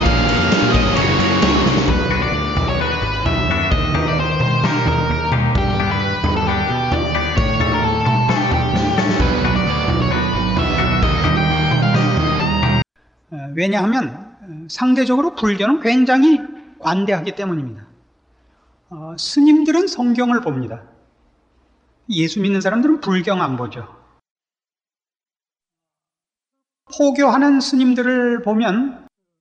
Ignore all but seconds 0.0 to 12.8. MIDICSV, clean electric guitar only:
0, 0, Header, 1, 3, 480
1, 0, Start_track
1, 0, Tempo, 457317
1, 60, Time_signature, 4, 2, 24, 8
1, 13458, End_track
2, 0, Start_track
2, 0, Title_t, "Clean electric guitar"
2, 0, Program_c, 0, 27
2, 2211, Note_on_c, 0, 66, 82
2, 2215, Note_on_c, 0, 62, 83
2, 2219, Note_on_c, 0, 59, 78
2, 2224, Note_on_c, 0, 54, 74
2, 2443, Note_off_c, 0, 59, 0
2, 2444, Note_off_c, 0, 54, 0
2, 2446, Note_off_c, 0, 62, 0
2, 2453, Note_off_c, 0, 66, 0
2, 2948, Note_on_c, 0, 54, 74
2, 2949, Note_on_c, 0, 59, 81
2, 2951, Note_on_c, 0, 62, 82
2, 2959, Note_on_c, 0, 66, 88
2, 3179, Note_off_c, 0, 66, 0
2, 3180, Note_off_c, 0, 62, 0
2, 3181, Note_off_c, 0, 54, 0
2, 3182, Note_off_c, 0, 59, 0
2, 3682, Note_on_c, 0, 66, 94
2, 3685, Note_on_c, 0, 62, 94
2, 3689, Note_on_c, 0, 59, 89
2, 3691, Note_on_c, 0, 54, 72
2, 3892, Note_off_c, 0, 54, 0
2, 3899, Note_off_c, 0, 59, 0
2, 3902, Note_off_c, 0, 62, 0
2, 3904, Note_off_c, 0, 66, 0
2, 4140, Note_on_c, 0, 67, 84
2, 4143, Note_on_c, 0, 58, 75
2, 4143, Note_on_c, 0, 63, 83
2, 4153, Note_on_c, 0, 51, 61
2, 4375, Note_off_c, 0, 51, 0
2, 4378, Note_off_c, 0, 67, 0
2, 4379, Note_off_c, 0, 58, 0
2, 4379, Note_off_c, 0, 63, 0
2, 4867, Note_on_c, 0, 51, 74
2, 4873, Note_on_c, 0, 58, 78
2, 4880, Note_on_c, 0, 63, 91
2, 4880, Note_on_c, 0, 67, 82
2, 5099, Note_off_c, 0, 67, 0
2, 5102, Note_off_c, 0, 51, 0
2, 5103, Note_off_c, 0, 63, 0
2, 5105, Note_off_c, 0, 58, 0
2, 5588, Note_on_c, 0, 67, 96
2, 5593, Note_on_c, 0, 63, 84
2, 5597, Note_on_c, 0, 58, 79
2, 5605, Note_on_c, 0, 51, 72
2, 5823, Note_off_c, 0, 67, 0
2, 5825, Note_off_c, 0, 63, 0
2, 5827, Note_off_c, 0, 58, 0
2, 5831, Note_off_c, 0, 51, 0
2, 6085, Note_on_c, 0, 62, 87
2, 6085, Note_on_c, 0, 67, 92
2, 6094, Note_on_c, 0, 59, 73
2, 6097, Note_on_c, 0, 55, 66
2, 6311, Note_off_c, 0, 67, 0
2, 6312, Note_off_c, 0, 62, 0
2, 6316, Note_off_c, 0, 59, 0
2, 6317, Note_off_c, 0, 55, 0
2, 6806, Note_on_c, 0, 55, 77
2, 6809, Note_on_c, 0, 59, 83
2, 6819, Note_on_c, 0, 62, 94
2, 6826, Note_on_c, 0, 67, 81
2, 7032, Note_off_c, 0, 55, 0
2, 7034, Note_off_c, 0, 59, 0
2, 7035, Note_off_c, 0, 67, 0
2, 7039, Note_off_c, 0, 62, 0
2, 7503, Note_on_c, 0, 67, 87
2, 7505, Note_on_c, 0, 62, 82
2, 7508, Note_on_c, 0, 59, 83
2, 7512, Note_on_c, 0, 55, 82
2, 7733, Note_off_c, 0, 55, 0
2, 7740, Note_off_c, 0, 59, 0
2, 7741, Note_off_c, 0, 67, 0
2, 7742, Note_off_c, 0, 62, 0
2, 7984, Note_on_c, 0, 69, 92
2, 7987, Note_on_c, 0, 61, 76
2, 7993, Note_on_c, 0, 57, 81
2, 7997, Note_on_c, 0, 52, 69
2, 8221, Note_off_c, 0, 52, 0
2, 8222, Note_off_c, 0, 69, 0
2, 8223, Note_off_c, 0, 61, 0
2, 8226, Note_off_c, 0, 57, 0
2, 8698, Note_on_c, 0, 52, 81
2, 8702, Note_on_c, 0, 57, 81
2, 8707, Note_on_c, 0, 61, 83
2, 8710, Note_on_c, 0, 69, 90
2, 8927, Note_off_c, 0, 69, 0
2, 8933, Note_off_c, 0, 61, 0
2, 8939, Note_off_c, 0, 52, 0
2, 8941, Note_off_c, 0, 57, 0
2, 9425, Note_on_c, 0, 69, 103
2, 9435, Note_on_c, 0, 61, 92
2, 9439, Note_on_c, 0, 57, 83
2, 9441, Note_on_c, 0, 52, 74
2, 9663, Note_off_c, 0, 69, 0
2, 9665, Note_off_c, 0, 52, 0
2, 9668, Note_off_c, 0, 61, 0
2, 9670, Note_off_c, 0, 57, 0
2, 9915, Note_on_c, 0, 66, 84
2, 9917, Note_on_c, 0, 59, 87
2, 9919, Note_on_c, 0, 62, 88
2, 9926, Note_on_c, 0, 54, 70
2, 10129, Note_off_c, 0, 54, 0
2, 10133, Note_off_c, 0, 62, 0
2, 10134, Note_off_c, 0, 59, 0
2, 10136, Note_off_c, 0, 66, 0
2, 10609, Note_on_c, 0, 54, 79
2, 10611, Note_on_c, 0, 59, 88
2, 10620, Note_on_c, 0, 62, 91
2, 10621, Note_on_c, 0, 66, 87
2, 10844, Note_off_c, 0, 66, 0
2, 10847, Note_off_c, 0, 62, 0
2, 10850, Note_off_c, 0, 59, 0
2, 10852, Note_off_c, 0, 54, 0
2, 11319, Note_on_c, 0, 66, 101
2, 11327, Note_on_c, 0, 62, 85
2, 11328, Note_on_c, 0, 59, 82
2, 11333, Note_on_c, 0, 54, 81
2, 11558, Note_off_c, 0, 54, 0
2, 11559, Note_off_c, 0, 59, 0
2, 11560, Note_off_c, 0, 62, 0
2, 11564, Note_off_c, 0, 66, 0
2, 11796, Note_on_c, 0, 67, 96
2, 11804, Note_on_c, 0, 63, 85
2, 11805, Note_on_c, 0, 58, 75
2, 11811, Note_on_c, 0, 51, 66
2, 12038, Note_off_c, 0, 51, 0
2, 12045, Note_off_c, 0, 67, 0
2, 12047, Note_off_c, 0, 58, 0
2, 12048, Note_off_c, 0, 63, 0
2, 12526, Note_on_c, 0, 51, 80
2, 12535, Note_on_c, 0, 58, 81
2, 12537, Note_on_c, 0, 63, 88
2, 12537, Note_on_c, 0, 67, 82
2, 12755, Note_off_c, 0, 67, 0
2, 12761, Note_off_c, 0, 63, 0
2, 12767, Note_off_c, 0, 58, 0
2, 12773, Note_off_c, 0, 51, 0
2, 13254, Note_on_c, 0, 67, 91
2, 13257, Note_on_c, 0, 63, 87
2, 13264, Note_on_c, 0, 51, 76
2, 13267, Note_on_c, 0, 58, 84
2, 13458, Note_off_c, 0, 51, 0
2, 13458, Note_off_c, 0, 58, 0
2, 13458, Note_off_c, 0, 63, 0
2, 13458, Note_off_c, 0, 67, 0
2, 13458, End_track
3, 0, Start_track
3, 0, Title_t, "Muted clean electric guitar strokes"
3, 1976, Note_on_c, 9, 29, 47
3, 2081, Note_off_c, 9, 29, 0
3, 2455, Note_on_c, 9, 29, 42
3, 2560, Note_off_c, 9, 29, 0
3, 2695, Note_on_c, 9, 29, 47
3, 2800, Note_off_c, 9, 29, 0
3, 3191, Note_on_c, 9, 29, 49
3, 3296, Note_off_c, 9, 29, 0
3, 3435, Note_on_c, 9, 29, 42
3, 3540, Note_off_c, 9, 29, 0
3, 3897, Note_on_c, 9, 29, 43
3, 4002, Note_off_c, 9, 29, 0
3, 4388, Note_on_c, 9, 29, 43
3, 4493, Note_off_c, 9, 29, 0
3, 4627, Note_on_c, 9, 29, 51
3, 4732, Note_off_c, 9, 29, 0
3, 5112, Note_on_c, 9, 29, 46
3, 5217, Note_off_c, 9, 29, 0
3, 5360, Note_on_c, 9, 29, 42
3, 5465, Note_off_c, 9, 29, 0
3, 5845, Note_on_c, 9, 29, 50
3, 5950, Note_off_c, 9, 29, 0
3, 6329, Note_on_c, 9, 29, 48
3, 6434, Note_off_c, 9, 29, 0
3, 6571, Note_on_c, 9, 29, 46
3, 6676, Note_off_c, 9, 29, 0
3, 7047, Note_on_c, 9, 29, 51
3, 7152, Note_off_c, 9, 29, 0
3, 7277, Note_on_c, 9, 29, 48
3, 7382, Note_off_c, 9, 29, 0
3, 7737, Note_on_c, 9, 29, 43
3, 7842, Note_off_c, 9, 29, 0
3, 8234, Note_on_c, 9, 29, 45
3, 8339, Note_off_c, 9, 29, 0
3, 8454, Note_on_c, 9, 29, 49
3, 8559, Note_off_c, 9, 29, 0
3, 8940, Note_on_c, 9, 29, 47
3, 9045, Note_off_c, 9, 29, 0
3, 9187, Note_on_c, 9, 29, 43
3, 9291, Note_off_c, 9, 29, 0
3, 9669, Note_on_c, 9, 29, 44
3, 9774, Note_off_c, 9, 29, 0
3, 10142, Note_on_c, 9, 29, 43
3, 10247, Note_off_c, 9, 29, 0
3, 10388, Note_on_c, 9, 29, 49
3, 10493, Note_off_c, 9, 29, 0
3, 10857, Note_on_c, 9, 29, 49
3, 10962, Note_off_c, 9, 29, 0
3, 11086, Note_on_c, 9, 29, 50
3, 11191, Note_off_c, 9, 29, 0
3, 11562, Note_on_c, 9, 29, 45
3, 11667, Note_off_c, 9, 29, 0
3, 12051, Note_on_c, 9, 29, 43
3, 12156, Note_off_c, 9, 29, 0
3, 12293, Note_on_c, 9, 29, 46
3, 12398, Note_off_c, 9, 29, 0
3, 12768, Note_on_c, 9, 29, 49
3, 12873, Note_off_c, 9, 29, 0
3, 13011, Note_on_c, 9, 29, 45
3, 13116, Note_off_c, 9, 29, 0
3, 13458, End_track
0, 0, End_of_file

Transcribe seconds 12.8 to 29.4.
어, 왜냐하면 상대적으로 불교는 굉장히 관대하기 때문입니다. 어, 스님들은 성경을 봅니다. 예수 믿는 사람들은 불경 안 보죠. 포교하는 스님들을 보면